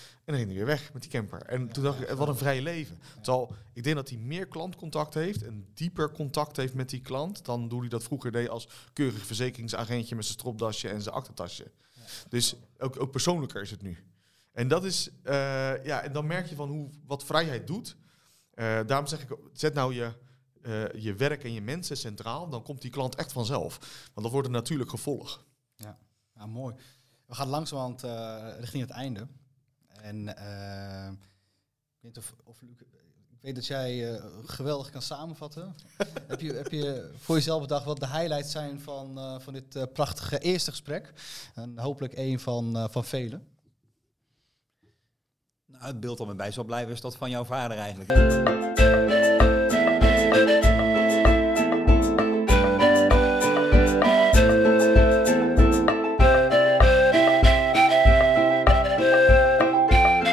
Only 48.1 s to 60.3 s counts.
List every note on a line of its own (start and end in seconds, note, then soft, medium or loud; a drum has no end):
48.10 48.46 C3 medium
48.10 48.52 C5 medium
48.15 48.46 A3 medium
48.15 48.47 C4 medium
48.15 48.47 F4 medium
48.15 48.45 A4 medium
48.15 48.47 C5 medium
48.15 48.47 F5 medium
48.15 bombo low medium
48.15 shaker soft
48.30 bombo rim soft
48.30 shaker medium
48.46 48.72 A3 soft
48.46 48.72 C4 soft
48.46 48.72 F4 medium
48.46 48.62 A4 medium
48.46 48.62 C5 medium
48.46 48.61 F5 medium
48.46 bombo rim medium
48.61 48.76 C5 soft
48.61 48.76 F5 medium
48.61 shaker soft
48.76 49.38 A2 medium
48.76 49.07 E4 medium
48.76 49.07 A4 medium
48.76 49.08 C5 medium
48.76 49.07 C5 medium
48.76 49.06 E5 medium
48.76 49.07 A5 medium
48.76 bombo low medium
48.76 shaker medium
48.94 bombo rim medium
49.07 49.39 A3 medium
49.07 49.39 C4 soft
49.07 49.22 E4 medium
49.07 49.40 E4 soft
49.07 49.22 A4 medium
49.07 49.42 D5 medium
49.07 49.23 E5 medium
49.07 49.21 A5 medium
49.22 49.38 E4 soft
49.22 49.38 A4 medium
49.22 49.39 A5 medium
49.22 shaker medium
49.39 49.89 A3 soft
49.39 49.90 C4 soft
49.39 49.69 E4 medium
49.39 49.90 E4 medium
49.39 49.70 A4 medium
49.39 49.71 C5 medium
49.39 49.69 E5 medium
49.39 49.70 A5 medium
49.39 bombo rim medium
49.39 bombo low medium
49.39 shaker soft
49.70 50.31 E2 medium
49.70 49.85 E4 medium
49.70 49.84 A4 medium
49.70 49.86 E5 medium
49.70 50.00 E5 medium
49.70 49.84 A5 medium
49.70 shaker medium
49.85 50.00 E4 soft
49.85 50.01 A4 soft
49.85 50.01 A5 medium
49.85 bombo rim medium
50.01 50.33 A3 medium
50.01 50.34 C4 medium
50.01 50.30 E4 medium
50.01 50.34 E4 medium
50.01 50.30 A4 medium
50.01 50.32 C5 medium
50.01 50.34 E5 medium
50.01 50.29 E5 medium
50.01 50.31 A5 medium
50.01 bombo low medium
50.17 bombo rim soft
50.17 shaker medium
50.31 50.83 A3 medium
50.31 50.47 E4 medium
50.31 50.46 A4 medium
50.31 50.46 C5 medium
50.31 50.47 E5 medium
50.31 50.46 A5 medium
50.31 bombo rim medium
50.35 50.83 C4 soft
50.35 50.84 E4 medium
50.47 50.61 E4 soft
50.47 50.62 A4 soft
50.47 50.61 D5 medium
50.47 50.62 A5 medium
50.62 50.94 E4 medium
50.62 50.94 A4 medium
50.62 51.82 E5 loud
50.62 50.93 E5 medium
50.62 50.94 A5 medium
50.62 bombo low medium
50.62 shaker medium
50.66 51.25 A2 medium
50.79 bombo rim medium
50.94 51.26 A3 medium
50.94 51.26 C4 soft
50.94 51.10 E4 medium
50.94 51.26 E4 medium
50.94 51.10 A4 medium
50.94 51.10 E5 medium
50.94 51.09 A5 medium
51.10 51.25 E4 soft
51.10 51.25 A4 medium
51.10 51.25 A5 medium
51.10 shaker medium
51.25 51.76 A3 soft
51.25 51.76 C4 soft
51.25 51.55 E4 medium
51.25 51.76 E4 medium
51.25 51.56 A4 medium
51.25 51.56 C5 medium
51.25 51.54 E5 medium
51.25 51.55 A5 medium
51.25 bombo rim medium
51.25 bombo low medium
51.25 shaker soft
51.55 52.17 E2 medium
51.55 51.72 E4 medium
51.55 51.71 A4 medium
51.55 51.71 E5 medium
51.55 51.71 A5 medium
51.55 shaker medium
51.72 51.86 E4 medium
51.72 51.87 A4 medium
51.72 51.87 A5 medium
51.72 bombo rim medium
51.87 52.17 A3 medium
51.87 52.17 C4 medium
51.87 52.17 E4 medium
51.87 52.18 A4 medium
51.87 52.17 E5 medium
51.87 52.18 A5 medium
51.87 bombo low medium
52.03 bombo rim soft
52.03 shaker medium
52.18 52.43 A3 medium
52.18 52.43 C4 medium
52.18 52.32 E4 medium
52.18 52.43 E4 medium
52.18 52.32 A4 medium
52.18 52.32 E5 medium
52.18 52.31 A5 medium
52.18 bombo rim medium
52.32 52.48 E4 soft
52.32 52.48 A4 soft
52.32 52.48 A5 medium
52.47 53.09 G2 medium
52.47 52.79 G4 medium
52.47 52.77 B4 medium
52.47 52.81 B4 medium
52.47 52.78 D5 medium
52.47 52.77 G5 medium
52.47 52.78 B5 medium
52.47 bombo low medium
52.47 shaker medium
52.64 bombo rim soft
52.78 53.10 G3 medium
52.78 53.11 B3 soft
52.78 53.11 D4 medium
52.78 52.94 B4 medium
52.78 52.93 D5 medium
52.78 53.09 D5 medium
52.78 52.95 G5 medium
52.78 52.93 B5 medium
52.94 53.09 B4 soft
52.94 53.10 D5 medium
52.94 53.10 B5 medium
52.94 shaker medium
53.10 53.61 G3 medium
53.10 53.61 B3 soft
53.10 53.61 D4 medium
53.10 54.05 B4 medium
53.10 53.40 B4 medium
53.10 53.40 D5 medium
53.10 53.39 G5 medium
53.10 53.41 B5 medium
53.10 bombo rim medium
53.10 bombo low medium
53.10 shaker soft
53.41 54.03 D3 medium
53.41 53.56 B4 medium
53.41 53.54 D5 medium
53.41 53.57 G5 medium
53.41 53.54 B5 medium
53.41 shaker loud
53.55 53.71 B4 soft
53.55 53.72 D5 soft
53.55 53.72 B5 medium
53.55 bombo rim medium
53.71 54.03 G3 medium
53.71 54.03 B3 medium
53.71 54.04 D4 medium
53.71 54.03 G4 medium
53.71 54.01 B4 medium
53.71 54.02 D5 medium
53.71 54.01 G5 medium
53.71 54.02 B5 medium
53.71 bombo low medium
53.87 bombo rim soft
53.87 shaker medium
54.02 54.29 G3 medium
54.02 54.29 B3 soft
54.02 54.29 D4 medium
54.02 54.18 B4 medium
54.02 54.17 D5 medium
54.02 54.37 E5 loud
54.02 54.18 G5 medium
54.02 54.16 B5 medium
54.02 bombo rim medium
54.18 54.33 B4 soft
54.18 54.33 D5 soft
54.18 54.33 B5 medium
54.33 54.94 A2 medium
54.33 54.64 E4 medium
54.33 54.63 A4 medium
54.33 55.89 C5 loud
54.33 54.63 E5 medium
54.33 54.64 A5 medium
54.33 bombo low medium
54.33 shaker loud
54.49 bombo rim medium
54.49 shaker soft
54.64 54.94 A3 soft
54.64 54.95 C4 soft
54.64 54.80 E4 medium
54.64 54.95 E4 medium
54.64 54.80 A4 medium
54.64 54.80 E5 medium
54.64 54.79 A5 medium
54.80 54.95 E4 soft
54.80 54.94 A4 medium
54.80 54.95 A5 medium
54.80 bombo rim soft
54.80 shaker medium
54.95 55.45 A3 soft
54.95 55.45 C4 soft
54.95 55.25 E4 medium
54.95 55.45 E4 medium
54.95 55.26 A4 medium
54.95 55.27 C5 medium
54.95 55.25 E5 medium
54.95 55.27 A5 medium
54.95 bombo low medium
55.11 shaker soft
55.26 55.87 E2 medium
55.26 55.42 E4 medium
55.26 55.41 A4 medium
55.26 55.41 E5 medium
55.26 55.41 A5 medium
55.26 shaker loud
55.42 55.58 E4 soft
55.42 55.57 A4 soft
55.42 55.57 A5 medium
55.57 55.87 A3 medium
55.57 55.88 C4 medium
55.57 55.88 E4 medium
55.57 55.88 A4 medium
55.57 55.87 E5 medium
55.57 55.88 A5 medium
55.57 bombo rim soft
55.57 bombo low medium
55.57 shaker soft
55.72 bombo rim soft
55.72 shaker medium
55.88 56.13 A3 medium
55.88 56.13 C4 soft
55.88 56.14 E4 medium
55.88 56.04 E4 medium
55.88 56.03 A4 medium
55.88 56.03 E5 medium
55.88 56.03 A5 medium
55.88 bombo rim medium
56.04 56.18 E4 soft
56.04 56.19 A4 medium
56.04 56.19 A5 medium
56.19 58.01 C3 medium
56.19 56.50 E4 medium
56.19 56.50 G4 medium
56.19 56.50 C5 medium
56.19 56.49 C5 medium
56.19 56.48 E5 medium
56.19 56.50 G5 medium
56.19 bombo low medium
56.34 bombo rim medium
56.50 56.66 E4 medium
56.50 56.81 E4 medium
56.50 56.65 C5 medium
56.50 56.79 D5 medium
56.50 56.65 E5 medium
56.50 56.64 G5 medium
56.65 56.80 E4 medium
56.65 56.81 C5 medium
56.65 56.81 G5 medium
56.80 57.12 G3 medium
56.80 57.11 E4 medium
56.80 57.14 C5 loud
56.80 57.11 C5 medium
56.80 57.11 E5 medium
56.80 57.12 G5 medium
56.80 bombo rim medium
56.80 bombo low medium
57.12 57.27 E4 medium
57.12 57.43 E4 medium
57.12 57.27 C5 medium
57.12 57.27 E5 medium
57.12 57.43 E5 loud
57.12 57.27 G5 medium
57.27 57.41 E4 soft
57.27 57.42 C5 soft
57.27 57.42 G5 medium
57.27 bombo rim medium
57.42 57.73 C4 medium
57.42 57.72 E4 medium
57.42 57.73 G4 medium
57.42 57.73 C5 medium
57.42 57.72 E5 medium
57.42 57.74 G5 medium
57.42 bombo low medium
57.59 bombo rim soft
57.73 57.89 E4 medium
57.73 58.04 E4 medium
57.73 57.89 C5 medium
57.73 57.89 E5 medium
57.73 57.88 G5 loud
57.73 57.88 G5 medium
57.89 58.04 E4 soft
57.89 58.05 C5 medium
57.89 58.62 E5 loud
57.89 58.04 G5 medium
58.05 59.87 C3 medium
58.05 58.34 E4 medium
58.05 58.35 C5 medium
58.05 58.34 E5 medium
58.05 58.35 G5 medium
58.05 bombo low medium
58.21 bombo rim medium
58.35 58.50 E4 medium
58.35 58.66 E4 medium
58.35 58.50 C5 medium
58.35 58.51 E5 medium
58.35 58.49 G5 medium
58.50 58.65 E4 soft
58.50 58.66 C5 soft
58.50 58.66 G5 medium
58.66 58.96 G3 medium
58.66 58.96 E4 medium
58.66 58.97 G4 medium
58.66 58.97 C5 medium
58.66 58.75 D5 medium
58.66 58.96 E5 medium
58.66 58.97 G5 medium
58.66 bombo rim medium
58.66 bombo low medium
58.74 58.85 E5 medium
58.84 58.88 D5 medium
58.89 59.00 D5 medium
58.97 59.12 E4 medium
58.97 59.27 E4 medium
58.97 59.11 C5 medium
58.97 59.67 C5 loud
58.97 59.12 E5 medium
58.97 59.11 G5 medium
59.12 59.27 E4 soft
59.12 59.27 C5 soft
59.12 59.28 G5 medium
59.12 bombo rim medium
59.27 59.59 C4 medium
59.27 59.58 E4 medium
59.27 59.59 C5 medium
59.27 59.57 E5 medium
59.27 59.59 G5 medium
59.27 bombo low medium
59.45 bombo rim soft
59.58 59.73 E4 medium
59.58 59.89 E4 medium
59.58 59.73 C5 medium
59.58 59.74 E5 medium
59.58 59.72 G5 medium
59.58 bombo rim medium
59.73 59.90 E4 soft
59.73 59.87 C5 medium
59.73 59.88 G5 medium
59.88 60.33 F2 medium
59.88 60.19 A4 medium
59.88 60.20 C5 medium
59.88 60.20 F5 medium
59.88 60.19 G5 loud
59.88 bombo low medium
60.05 bombo rim medium
60.20 60.33 C4 medium
60.20 60.33 A4 medium
60.20 60.33 C5 medium
60.20 60.33 F5 medium
60.25 60.33 F5 loud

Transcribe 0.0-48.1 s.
En dan ging hij weer weg met die camper. En toen dacht ik, wat een vrije leven. Terwijl ik denk dat hij meer klantcontact heeft en dieper contact heeft met die klant dan hoe hij dat vroeger deed als keurig verzekeringsagentje met zijn stropdasje en zijn aktentasje. Dus ook, ook persoonlijker is het nu. En dat is, eh, ja, en dan merk je van hoe, wat vrijheid doet. Eh, daarom zeg ik, zet nou je, eh, je werk en je mensen centraal, dan komt die klant echt vanzelf. Want dat wordt een natuurlijk gevolg. Ja, ja mooi. We gaan langzamerhand eh richting het einde. En eh, ik weet, of, of Luc, ik weet dat jij eh, geweldig kan samenvatten. heb, je, heb je voor jezelf bedacht wat de highlights zijn van, van dit prachtige eerste gesprek? En hopelijk één van, van velen. Nou, het beeld dat me bij zal blijven is dat van jouw vader eigenlijk.